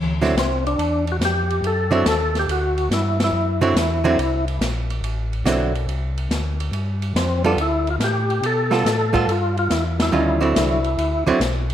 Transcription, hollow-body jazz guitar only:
0.21 D3 F#3 C4 E4
1.91 D3 F#3 C4 E4
3.61 D3 F#3 C4 E4
4.04 D3 F#3 C4 E4
5.46 D3 F#3 C4 E4
7.44 G3 B3 F4 A4
8.71 G3 B3 F4 A4
9.13 G3 B3 F4 A4
10.12 D#3 G3 C#4 F4
10.41 D3 F#3 C4 E4
11.27 D3 F#3 C4 E4

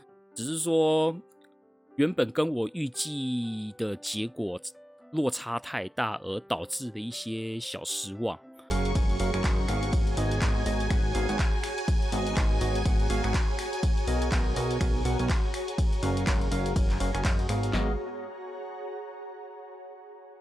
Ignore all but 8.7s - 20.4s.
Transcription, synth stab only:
8.71 F#3 C#4 F#4 A#4 F5
8.95 F#3 C#4 F#4 A#4 G#5
9.20 F#3 C#4 F#4 A#4 F5
9.34 F#3 C#4 F#4 A#4 G#5
9.44 F#3 F#4 D#5
9.69 G#2 B3 F#4 G#4 F5
10.17 G#2 B3 F#4 G#4 D#5
10.42 G#2 B3 F#4 G#4 D#5
10.66 G#2 B3 F#4 G#4 D#5
10.90 G#2 B3 F#4 G#4 F#5
11.15 G#2 B3 F#4 G#4 F5
11.29 G#2 B3 F#4 G#4 F#5
12.12 G#2 B3 F#4 G#4 D#5
12.37 G#2 B3 F#4 G#4 D#5
12.61 G#2 B3 F#4 G#4 D#5
12.86 G#2 B3 F#4 G#4 F#5
13.10 G#2 B3 F#4 G#4 F5
13.24 G#2 B3 F#4 G#4 F#5
14.08 B2 B3 F#4 A#4 D#5
14.32 B2 B3 F#4 A#4 D#5
14.56 B2 B3 F#4 A#4 D#5
14.81 B2 B3 F#4 A#4 G#5
15.05 B2 B3 F#4 A#4 F#5
15.19 B2 B3 F#4 A#4 G#5
16.03 F#3 C#4 F#4 A#4 F5
16.27 F#3 C#4 F#4 A#4 F5
16.52 F#3 C#4 F#4 A#4 F5
16.76 F#3 C#4 F#4 A#4 G#5
17.00 F#3 C#4 F#4 A#4 F5
17.14 F#3 C#4 F#4 A#4 G#5
17.25 F#3 C#4 F#4 D#5
17.49 G#2 B3 F#4 G#4 F5
17.74 B3 F#4 G#4 D#5

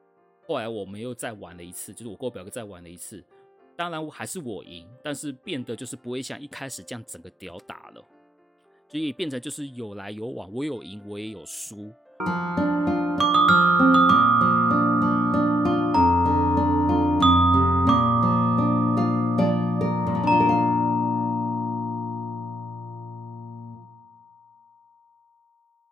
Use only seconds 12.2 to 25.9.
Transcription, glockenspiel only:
13.20 D6
13.34 D#6
13.49 F6
13.94 D#6
14.09 D6
15.94 A#5
17.22 D#6
17.89 D6
20.27 A#5

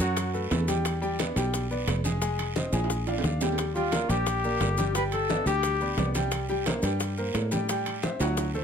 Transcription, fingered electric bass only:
0.00 F#2
0.51 E2
1.36 B1
1.87 F1
2.72 A#1
3.23 D#2
4.09 A#1
4.60 G1
5.46 D2
5.97 C2
6.83 G2
7.34 A2
8.20 D2

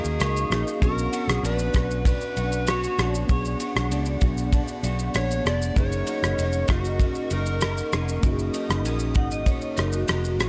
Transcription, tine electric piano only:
Already playing: A#3 C#4 D#4 F#4
0.80 B3 C#4 D4
0.85 F#4
3.27 B3 D4
3.32 G#4
5.74 A#3 C#4 D#4
5.79 G#4
8.21 A#3 C#4 D#4
8.26 F#4
8.32 G#4

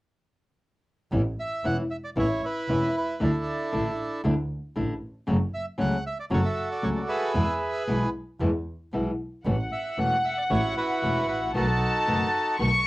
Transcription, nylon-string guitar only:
1.12 E3 B3 C#4 E4
1.64 E3 B3 C#4 E4
2.16 E3 B3 C#4 E4
2.69 E3 B3 C#4 E4
3.20 D3 A3 D4 E4
3.72 D3 A3 D4 E4
4.24 D3 A3 D4 E4
4.76 D3 A3 D4 E4
5.27 C#3 F#3 A3 C#4 F#4
5.78 C#3 F#3 A3 C#4 F#4
6.31 C#3 F#3 A3 C#4 F#4
6.82 C#3 F#3 A3 C#4 F#4
7.34 B2 E3 G#3 B3 E4
7.87 B2 E3 G#3 B3 E4
8.40 B2 E3 G#3 B3 E4
8.93 B2 E3 G#3 B3 E4
9.46 E3 A3 C#4 F#4
9.98 E3 A3 C#4 F#4
10.50 E3 A3 C#4 F#4
11.02 E3 A3 C#4 F#4
11.54 B2 D#3 A3 B3 F#4
12.07 B2 D#3 A3 B3 F#4
12.59 B2 D#3 A3 B3 F#4

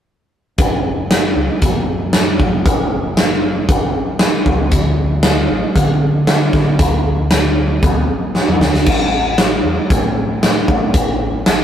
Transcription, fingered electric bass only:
0.58 F#1
1.35 C#2
1.62 F#2
2.40 F#2
2.66 F#1
3.68 F#1
4.46 C#2
4.72 D2
5.50 A1
5.75 D3
6.54 D3
6.80 D2
7.83 D2
8.60 D2
8.86 A1
9.63 E2
9.90 A2
10.69 A2
10.94 A1

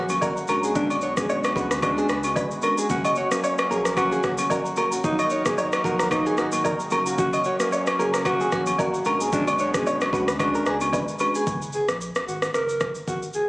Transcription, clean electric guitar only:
0.23 A#4
0.49 A#4
0.64 G#4
0.91 D5
1.03 C#5
1.30 C#5
1.57 B4
1.71 B4
1.98 G#4
2.10 B4
2.37 B4
2.64 A#4
2.79 G#4
3.05 D#5
3.17 C#5
3.44 C#5
3.71 A#4
3.86 A#4
4.12 G#4
4.24 F#4
4.51 A#4
4.78 A#4
4.93 F#4
5.20 D#5
5.32 C#5
5.58 C#5
5.85 A#4
6.00 A#4
6.27 G#4
6.39 F#4
6.65 A#4
6.92 A#4
7.07 F#4
7.34 D#5
7.46 C#5
7.73 C#5
7.99 A#4
8.14 A#4
8.41 G#4
8.53 F#4
8.80 A#4
9.07 A#4
9.21 G#4
9.48 D5
9.60 C#5
9.87 C#5
10.14 B4
10.28 B4
10.55 A#4
10.67 G#4
10.94 B4
11.21 B4
11.36 G#4

